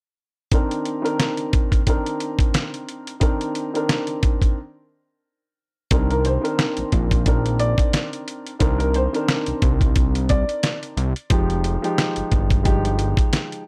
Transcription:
0.52 1.00 D#3 medium
0.52 1.00 C4 medium
0.52 1.01 D4 medium
0.52 1.01 A#4 loud
0.52 kick loud
0.52 closed hi-hat medium
0.71 closed hi-hat medium
0.85 closed hi-hat medium
1.02 1.79 D#3 medium
1.02 1.80 C4 medium
1.02 1.80 D4 medium
1.02 1.81 A#4 loud
1.02 closed hi-hat soft
1.20 snare loud
1.20 closed hi-hat medium
1.37 closed hi-hat medium
1.53 kick medium
1.53 closed hi-hat medium
1.72 kick medium
1.72 closed hi-hat medium
1.87 3.12 D#3 medium
1.87 3.12 C4 medium
1.87 3.13 D4 medium
1.87 3.13 A#4 loud
1.87 kick medium
1.87 closed hi-hat medium
2.06 closed hi-hat medium
2.20 closed hi-hat medium
2.39 kick medium
2.39 closed hi-hat medium
2.54 snare loud
2.54 closed hi-hat loud
2.74 closed hi-hat soft
2.89 closed hi-hat medium
3.07 closed hi-hat medium
3.20 3.69 D#3 medium
3.20 3.69 C4 medium
3.20 3.70 D4 medium
3.20 3.70 A#4 loud
3.20 kick loud
3.20 closed hi-hat medium
3.41 closed hi-hat medium
3.55 closed hi-hat medium
3.74 4.56 D#3 medium
3.74 4.56 C4 medium
3.74 4.57 D4 medium
3.74 4.57 A#4 medium
3.74 closed hi-hat soft
3.89 snare loud
3.89 closed hi-hat medium
4.07 closed hi-hat medium
4.23 kick medium
4.23 closed hi-hat medium
4.42 kick medium
4.42 closed hi-hat medium
5.91 6.38 C2 loud
5.91 6.39 D#3 medium
5.91 6.40 C4 medium
5.91 6.40 D4 medium
5.91 6.41 A#4 loud
5.91 kick loud
5.91 closed hi-hat medium
6.10 6.23 A#4 medium
6.10 closed hi-hat medium
6.25 7.56 C5 medium
6.25 closed hi-hat medium
6.41 7.19 D#3 medium
6.41 7.19 C4 medium
6.41 7.20 D4 medium
6.41 7.20 A#4 loud
6.41 closed hi-hat soft
6.59 snare loud
6.59 closed hi-hat medium
6.77 6.84 A#1 soft
6.77 closed hi-hat medium
6.92 7.75 A#1 medium
6.92 kick medium
6.92 closed hi-hat medium
7.11 kick medium
7.11 closed hi-hat medium
7.26 8.51 D#3 medium
7.26 8.52 C4 medium
7.26 8.52 D4 medium
7.26 8.53 A#4 loud
7.26 kick loud
7.26 closed hi-hat medium
7.46 closed hi-hat medium
7.59 8.09 D5 medium
7.59 closed hi-hat medium
7.78 kick medium
7.78 closed hi-hat medium
7.93 snare loud
7.93 closed hi-hat loud
8.13 closed hi-hat medium
8.28 closed hi-hat medium
8.47 closed hi-hat medium
8.59 9.08 C2 loud
8.59 9.08 D#3 medium
8.59 9.09 C4 medium
8.59 9.09 D4 medium
8.59 9.10 A#4 loud
8.59 kick loud
8.59 closed hi-hat medium
8.79 8.92 A#4 medium
8.79 closed hi-hat medium
8.94 10.26 C5 medium
8.94 closed hi-hat medium
9.13 10.97 D#3 medium
9.13 10.98 C4 medium
9.13 10.98 D4 medium
9.13 10.98 A#4 loud
9.13 closed hi-hat soft
9.29 snare loud
9.29 closed hi-hat medium
9.46 9.53 C2 soft
9.46 closed hi-hat medium
9.62 10.45 C2 medium
9.62 kick medium
9.62 closed hi-hat medium
9.81 kick medium
9.81 closed hi-hat medium
9.96 kick loud
9.96 closed hi-hat medium
10.15 closed hi-hat medium
10.29 10.79 D5 medium
10.29 kick medium
10.29 closed hi-hat medium
10.49 closed hi-hat medium
10.63 snare loud
10.63 closed hi-hat loud
10.83 closed hi-hat soft
10.97 11.14 C2 loud
10.97 closed hi-hat medium
11.16 closed hi-hat medium
11.30 11.77 F1 loud
11.30 11.78 F3 medium
11.30 11.79 G#3 medium
11.30 11.79 D#4 medium
11.30 11.80 G4 loud
11.30 kick loud
11.30 closed hi-hat medium
11.50 closed hi-hat medium
11.64 closed hi-hat medium
11.82 12.59 F3 medium
11.82 12.59 G#3 medium
11.82 12.60 D#4 medium
11.82 12.60 G4 loud
11.82 closed hi-hat medium
11.98 snare loud
11.98 closed hi-hat medium
12.16 12.23 G1 soft
12.16 closed hi-hat medium
12.32 13.14 G1 medium
12.32 kick loud
12.32 closed hi-hat medium
12.50 kick medium
12.50 closed hi-hat medium
12.63 13.68 F3 medium
12.63 13.68 G#3 medium
12.63 13.68 D#4 medium
12.63 13.68 G4 loud
12.63 kick loud
12.63 closed hi-hat medium
12.85 closed hi-hat medium
12.99 closed hi-hat medium
13.17 kick medium
13.17 closed hi-hat medium
13.33 snare loud
13.33 closed hi-hat loud
13.52 closed hi-hat soft

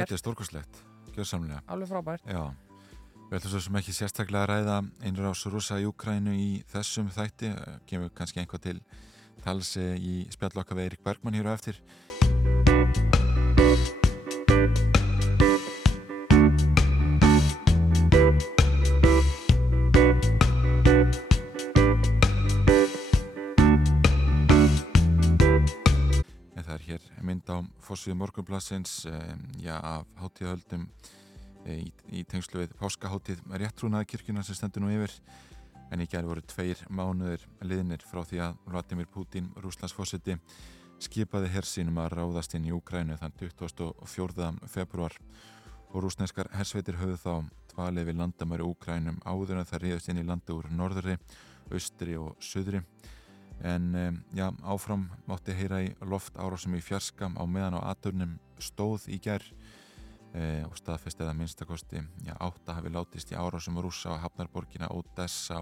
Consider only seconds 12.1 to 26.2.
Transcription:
12.22 12.90 B1 medium
12.22 kick loud
12.22 closed hi-hat medium
12.67 12.81 D4 medium
12.67 12.82 F#4 medium
12.67 12.82 B4 medium
12.67 kick loud
12.67 closed hi-hat medium
12.94 13.12 A1 medium
12.94 closed hi-hat soft
13.13 13.81 B1 medium
13.13 kick loud
13.13 cross-stick loud
13.13 closed hi-hat medium
13.57 13.72 D4 medium
13.57 13.72 F#4 medium
13.57 13.73 B4 medium
13.57 kick medium
13.57 open hi-hat medium
13.85 closed hi-hat soft
14.04 kick loud
14.04 closed hi-hat medium
14.31 closed hi-hat medium
14.48 14.91 A1 medium
14.48 14.64 D4 medium
14.48 14.64 G4 medium
14.48 14.64 B4 medium
14.48 kick medium
14.48 closed hi-hat medium
14.76 muted clean electric guitar stroke soft
14.76 closed hi-hat soft
14.95 15.37 G1 medium
14.95 kick loud
14.95 cross-stick loud
14.95 closed hi-hat medium
15.21 closed hi-hat medium
15.40 15.55 D4 medium
15.40 15.55 G4 medium
15.40 15.55 B4 medium
15.40 kick medium
15.40 open hi-hat medium
15.67 muted clean electric guitar stroke soft
15.86 kick loud
15.86 closed hi-hat medium
16.30 16.73 D2 medium
16.30 16.45 A3 medium
16.30 16.46 D4 medium
16.30 16.46 F#4 medium
16.30 kick loud
16.30 closed hi-hat medium
16.59 closed hi-hat soft
16.77 17.01 C#2 medium
16.77 kick loud
16.77 cross-stick loud
16.77 closed hi-hat medium
17.05 17.21 D2 medium
17.22 17.46 D2 loud
17.22 17.36 A3 medium
17.22 17.37 D4 medium
17.22 17.37 F#4 medium
17.22 kick medium
17.22 cross-stick medium
17.22 open hi-hat medium
17.49 closed hi-hat medium
17.67 18.09 E2 loud
17.67 kick loud
17.67 closed hi-hat loud
17.95 closed hi-hat medium
18.12 18.37 D2 medium
18.12 18.27 E4 medium
18.12 18.28 G4 medium
18.12 18.28 B4 medium
18.12 kick medium
18.12 closed hi-hat medium
18.40 closed hi-hat soft
18.58 19.27 C#2 medium
18.58 kick loud
18.58 cross-stick loud
18.58 closed hi-hat medium
18.85 closed hi-hat medium
19.03 19.18 E4 medium
19.03 19.18 G4 medium
19.03 19.18 B4 medium
19.03 kick medium
19.03 open hi-hat medium
19.49 20.18 B1 medium
19.49 kick loud
19.49 closed hi-hat medium
19.94 20.09 D4 medium
19.94 20.09 F#4 medium
19.94 20.10 B4 medium
19.94 kick loud
19.94 closed hi-hat medium
20.22 20.39 A1 medium
20.22 closed hi-hat soft
20.41 21.09 B1 medium
20.41 kick loud
20.41 cross-stick loud
20.41 closed hi-hat medium
20.85 21.00 D4 medium
20.85 21.01 F#4 medium
20.85 21.01 B4 loud
20.85 kick medium
20.85 closed hi-hat medium
21.13 closed hi-hat medium
21.31 kick loud
21.31 closed hi-hat loud
21.59 closed hi-hat medium
21.75 22.18 A1 medium
21.75 21.91 D4 medium
21.75 21.91 G4 medium
21.75 21.92 B4 medium
21.75 kick medium
21.75 closed hi-hat medium
22.03 muted clean electric guitar stroke soft
22.03 closed hi-hat soft
22.22 22.65 G1 medium
22.22 kick loud
22.22 cross-stick loud
22.22 closed hi-hat medium
22.49 closed hi-hat medium
22.67 22.82 D4 medium
22.67 22.83 G4 medium
22.67 22.83 B4 medium
22.67 kick medium
22.67 open hi-hat medium
22.94 muted clean electric guitar stroke soft
23.13 kick medium
23.13 closed hi-hat medium
23.58 24.01 D2 medium
23.58 23.73 A3 medium
23.58 23.73 D4 medium
23.58 23.74 F#4 medium
23.58 kick loud
23.58 closed hi-hat medium
23.86 closed hi-hat soft
24.04 24.29 C#2 medium
24.04 kick loud
24.04 cross-stick loud
24.04 closed hi-hat loud
24.32 24.49 D2 medium
24.49 24.74 D2 loud
24.49 24.64 A3 medium
24.49 24.64 D4 medium
24.49 24.65 F#4 medium
24.49 kick medium
24.49 cross-stick medium
24.49 open hi-hat medium
24.77 closed hi-hat soft
24.95 25.37 E2 medium
24.95 kick loud
24.95 closed hi-hat loud
25.23 closed hi-hat medium
25.40 25.65 D2 medium
25.40 25.55 E4 medium
25.40 25.56 G4 medium
25.40 25.56 B4 medium
25.40 kick medium
25.40 closed hi-hat medium
25.67 closed hi-hat soft
25.86 26.23 C#2 medium
25.86 kick loud
25.86 cross-stick loud
25.86 closed hi-hat medium
26.13 closed hi-hat medium

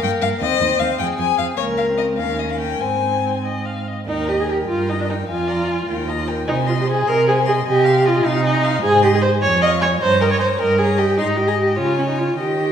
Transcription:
0.00 0.10 G2 medium
0.00 0.21 A#3 medium
0.00 0.41 A#4 medium
0.00 0.11 G5 medium
0.22 0.29 G2 medium
0.22 0.41 A#3 medium
0.22 0.29 F5 medium
0.40 0.49 D#2 medium
0.40 0.60 C4 medium
0.40 0.99 C5 medium
0.40 0.81 D#5 loud
0.60 0.68 D#2 medium
0.60 0.79 C4 medium
0.80 0.88 D#2 medium
0.80 0.99 C4 medium
0.80 0.99 F5 medium
0.99 1.07 F2 medium
0.99 1.18 C4 medium
0.99 1.57 G#4 medium
0.99 1.07 G5 medium
1.18 1.26 F2 medium
1.18 1.37 C4 soft
1.18 1.38 G#5 medium
1.38 1.46 F2 medium
1.38 1.57 C4 soft
1.38 1.46 F5 medium
1.57 2.20 C#2 medium
1.57 1.90 A#3 medium
1.57 2.17 A#4 medium
1.57 1.65 C#5 medium
1.77 1.85 F5 medium
1.88 2.21 C4 medium
1.98 2.06 D#5 medium
2.18 2.81 D#2 medium
2.18 2.84 C#4 medium
2.18 2.82 A#4 medium
2.18 2.41 F5 medium
2.39 2.50 D#5 medium
2.52 2.60 F5 medium
2.61 2.82 G5 medium
2.80 3.85 G#2 soft
2.80 3.87 C4 soft
2.80 3.40 C5 medium
2.80 3.45 G#5 medium
3.45 3.67 D#5 soft
3.65 3.89 F5 soft
3.87 4.06 D#5 soft
4.07 4.62 D#2 medium
4.07 4.29 D#4 medium
4.07 4.30 A#4 medium
4.07 4.30 G5 soft
4.28 4.42 G4 medium
4.28 4.50 D#5 soft
4.28 4.51 A#5 soft
4.40 4.48 G#4 medium
4.48 4.57 G4 medium
4.48 4.66 A#4 soft
4.48 4.69 G5 soft
4.67 5.22 G2 medium
4.67 4.90 F4 medium
4.67 4.90 A#4 soft
4.67 4.92 G5 soft
4.89 4.99 D#4 medium
4.89 5.10 D#5 medium
4.89 5.12 A#5 soft
5.00 5.03 D4 medium
5.09 5.17 D#4 medium
5.09 5.27 A#4 soft
5.09 5.28 G5 soft
5.27 5.81 F2 medium
5.27 6.26 F4 medium
5.27 5.49 F5 medium
5.27 5.51 G#5 medium
5.48 5.69 D5 medium
5.48 5.72 A#5 soft
5.68 5.87 F5 soft
5.68 5.89 G#5 soft
5.87 6.40 D#2 medium
5.87 6.10 A#4 soft
5.87 6.11 G5 medium
6.08 6.29 D#5 medium
6.08 6.30 A#5 medium
6.27 6.47 A#4 medium
6.27 6.47 G5 medium
6.47 7.00 C3 medium
6.47 6.56 D#4 medium
6.47 6.68 C5 medium
6.47 6.69 G#5 medium
6.66 6.72 F4 medium
6.66 6.88 D#5 medium
6.66 6.90 C6 medium
6.80 6.84 G4 medium
6.86 7.10 G#4 medium
6.86 7.09 C5 medium
6.86 7.09 G#5 medium
7.07 7.59 C3 medium
7.07 7.27 A#4 loud
7.07 7.25 D#5 medium
7.07 7.26 C6 medium
7.25 7.35 G#4 medium
7.25 7.47 C5 medium
7.25 7.47 G#5 medium
7.46 7.56 G#4 medium
7.46 7.65 D#5 medium
7.46 7.66 C6 medium
7.66 8.18 C3 medium
7.66 8.08 G4 loud
7.66 7.86 D#5 medium
7.66 7.87 G#5 medium
7.84 8.06 F5 medium
7.84 8.07 C6 medium
8.05 8.27 F4 medium
8.05 8.26 D#5 medium
8.05 8.27 G#5 medium
8.24 8.77 C3 medium
8.24 8.84 D#4 loud
8.24 8.44 F5 medium
8.24 8.44 C6 medium
8.44 8.65 D#5 medium
8.44 8.66 G#5 medium
8.64 8.83 F5 medium
8.64 8.83 C6 medium
8.83 9.35 G#2 medium
8.83 9.03 G#4 loud
8.83 9.03 C5 medium
8.83 9.04 G#5 medium
9.02 9.07 G4 medium
9.02 9.23 D#5 medium
9.02 9.23 C6 medium
9.14 9.18 G#4 medium
9.21 9.29 C5 medium
9.21 9.41 C5 medium
9.21 9.40 G#5 medium
9.41 9.95 F2 medium
9.41 9.61 C#5 loud
9.41 9.63 C#5 medium
9.41 9.63 G#5 medium
9.62 9.70 D#5 loud
9.62 9.83 F5 medium
9.62 9.82 C#6 medium
9.80 9.89 C#5 loud
9.80 10.00 C#5 medium
9.80 10.01 G#5 medium
10.01 10.53 G2 medium
10.01 10.20 C5 loud
10.01 10.23 C#5 medium
10.01 10.22 A#5 medium
10.21 10.25 A#4 medium
10.21 10.43 D#5 medium
10.21 10.41 G5 medium
10.31 10.39 C#5 medium
10.39 10.48 C5 medium
10.39 10.62 C#5 medium
10.39 10.60 A#5 medium
10.59 11.12 G2 medium
10.59 10.79 A#4 loud
10.59 10.80 D#5 medium
10.59 10.77 G5 medium
10.78 10.98 G#4 medium
10.78 10.99 C#5 medium
10.78 11.00 A#5 medium
10.97 11.19 G4 medium
10.97 11.16 D#5 medium
10.97 11.18 G5 medium
11.17 11.80 G#2 medium
11.17 11.38 D#4 medium
11.17 11.78 D#5 medium
11.17 11.26 C6 medium
11.37 11.49 G4 medium
11.48 11.57 G#4 medium
11.48 11.56 A#5 medium
11.58 11.77 G4 medium
11.76 12.39 C#3 medium
11.76 12.00 F4 medium
11.76 12.38 C#5 medium
11.76 12.38 G#5 medium
11.99 12.08 C#4 medium
12.08 12.20 D#4 medium
12.18 12.39 F4 medium
12.39 12.71 D#3 medium
12.39 12.71 G4 medium
12.39 12.71 D#5 medium
12.39 12.71 G5 medium

